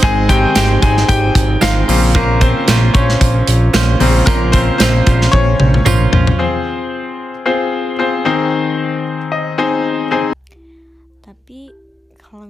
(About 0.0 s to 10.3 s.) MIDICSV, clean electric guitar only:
0, 0, Header, 1, 2, 480
1, 0, Start_track
1, 0, Key_signature, -4, "major"
1, 0, Tempo, 530973
1, 27, Time_signature, 4, 2, 24, 8
1, 9341, End_track
2, 0, Start_track
2, 0, Title_t, "Clean electric guitar"
2, 0, Program_c, 0, 27
2, 22, Note_on_c, 0, 56, 90
2, 28, Note_on_c, 0, 63, 88
2, 32, Note_on_c, 0, 60, 92
2, 37, Note_on_c, 0, 72, 86
2, 250, Note_off_c, 0, 72, 0
2, 261, Note_off_c, 0, 60, 0
2, 261, Note_on_c, 0, 72, 63
2, 264, Note_off_c, 0, 56, 0
2, 267, Note_off_c, 0, 63, 0
2, 272, Note_on_c, 0, 60, 57
2, 282, Note_on_c, 0, 63, 54
2, 496, Note_off_c, 0, 63, 0
2, 499, Note_on_c, 0, 56, 57
2, 503, Note_off_c, 0, 60, 0
2, 503, Note_off_c, 0, 72, 0
2, 507, Note_on_c, 0, 63, 57
2, 514, Note_on_c, 0, 60, 65
2, 520, Note_on_c, 0, 72, 72
2, 729, Note_off_c, 0, 72, 0
2, 740, Note_off_c, 0, 60, 0
2, 740, Note_on_c, 0, 72, 54
2, 742, Note_off_c, 0, 56, 0
2, 746, Note_off_c, 0, 63, 0
2, 751, Note_on_c, 0, 60, 47
2, 760, Note_on_c, 0, 63, 45
2, 1455, Note_off_c, 0, 63, 0
2, 1456, Note_on_c, 0, 56, 65
2, 1466, Note_on_c, 0, 63, 77
2, 1468, Note_off_c, 0, 60, 0
2, 1472, Note_on_c, 0, 60, 70
2, 1476, Note_off_c, 0, 72, 0
2, 1479, Note_on_c, 0, 72, 82
2, 1688, Note_off_c, 0, 72, 0
2, 1698, Note_on_c, 0, 72, 59
2, 1700, Note_off_c, 0, 56, 0
2, 1705, Note_off_c, 0, 63, 0
2, 1707, Note_off_c, 0, 60, 0
2, 1711, Note_on_c, 0, 65, 50
2, 1720, Note_on_c, 0, 61, 44
2, 1938, Note_off_c, 0, 61, 0
2, 1939, Note_on_c, 0, 46, 98
2, 1941, Note_off_c, 0, 72, 0
2, 1942, Note_off_c, 0, 65, 0
2, 1946, Note_on_c, 0, 58, 105
2, 1949, Note_on_c, 0, 61, 87
2, 1953, Note_on_c, 0, 65, 95
2, 1955, Note_on_c, 0, 72, 106
2, 2167, Note_off_c, 0, 72, 0
2, 2178, Note_on_c, 0, 72, 57
2, 2180, Note_off_c, 0, 65, 0
2, 2181, Note_off_c, 0, 46, 0
2, 2184, Note_off_c, 0, 58, 0
2, 2186, Note_off_c, 0, 61, 0
2, 2191, Note_on_c, 0, 65, 53
2, 2200, Note_on_c, 0, 61, 52
2, 2416, Note_off_c, 0, 61, 0
2, 2419, Note_on_c, 0, 58, 57
2, 2420, Note_off_c, 0, 72, 0
2, 2424, Note_off_c, 0, 65, 0
2, 2427, Note_on_c, 0, 61, 64
2, 2434, Note_on_c, 0, 65, 69
2, 2441, Note_on_c, 0, 72, 64
2, 2648, Note_off_c, 0, 72, 0
2, 2659, Note_on_c, 0, 72, 61
2, 2660, Note_off_c, 0, 58, 0
2, 2661, Note_off_c, 0, 65, 0
2, 2664, Note_off_c, 0, 61, 0
2, 2672, Note_on_c, 0, 65, 52
2, 2681, Note_on_c, 0, 61, 48
2, 3374, Note_off_c, 0, 61, 0
2, 3377, Note_on_c, 0, 58, 75
2, 3385, Note_on_c, 0, 61, 74
2, 3388, Note_off_c, 0, 65, 0
2, 3392, Note_on_c, 0, 65, 75
2, 3395, Note_off_c, 0, 72, 0
2, 3398, Note_on_c, 0, 72, 80
2, 3606, Note_off_c, 0, 72, 0
2, 3617, Note_on_c, 0, 72, 57
2, 3619, Note_off_c, 0, 58, 0
2, 3619, Note_off_c, 0, 65, 0
2, 3623, Note_off_c, 0, 61, 0
2, 3630, Note_on_c, 0, 65, 46
2, 3639, Note_on_c, 0, 61, 48
2, 3856, Note_off_c, 0, 61, 0
2, 3857, Note_on_c, 0, 46, 86
2, 3858, Note_off_c, 0, 65, 0
2, 3859, Note_off_c, 0, 72, 0
2, 3862, Note_on_c, 0, 58, 81
2, 3867, Note_on_c, 0, 61, 83
2, 3869, Note_on_c, 0, 65, 85
2, 3873, Note_on_c, 0, 72, 105
2, 4081, Note_off_c, 0, 72, 0
2, 4092, Note_on_c, 0, 72, 61
2, 4094, Note_off_c, 0, 65, 0
2, 4098, Note_off_c, 0, 46, 0
2, 4101, Note_off_c, 0, 58, 0
2, 4103, Note_off_c, 0, 61, 0
2, 4105, Note_on_c, 0, 65, 56
2, 4114, Note_on_c, 0, 61, 44
2, 4332, Note_off_c, 0, 61, 0
2, 4334, Note_on_c, 0, 58, 60
2, 4336, Note_off_c, 0, 72, 0
2, 4338, Note_off_c, 0, 65, 0
2, 4343, Note_on_c, 0, 61, 56
2, 4349, Note_on_c, 0, 65, 67
2, 4355, Note_on_c, 0, 72, 64
2, 4566, Note_off_c, 0, 72, 0
2, 4577, Note_off_c, 0, 58, 0
2, 4577, Note_on_c, 0, 72, 55
2, 4578, Note_off_c, 0, 65, 0
2, 4581, Note_off_c, 0, 61, 0
2, 4589, Note_on_c, 0, 65, 47
2, 4598, Note_on_c, 0, 61, 44
2, 5288, Note_off_c, 0, 61, 0
2, 5292, Note_on_c, 0, 58, 70
2, 5299, Note_on_c, 0, 61, 66
2, 5303, Note_off_c, 0, 65, 0
2, 5307, Note_on_c, 0, 65, 75
2, 5310, Note_off_c, 0, 72, 0
2, 5314, Note_on_c, 0, 72, 78
2, 5525, Note_off_c, 0, 72, 0
2, 5536, Note_off_c, 0, 58, 0
2, 5536, Note_on_c, 0, 72, 53
2, 5537, Note_off_c, 0, 65, 0
2, 5539, Note_off_c, 0, 61, 0
2, 5548, Note_on_c, 0, 65, 49
2, 5558, Note_on_c, 0, 61, 50
2, 5778, Note_off_c, 0, 72, 0
2, 5784, Note_off_c, 0, 65, 0
2, 5788, Note_off_c, 0, 61, 0
2, 9341, End_track
0, 0, End_of_file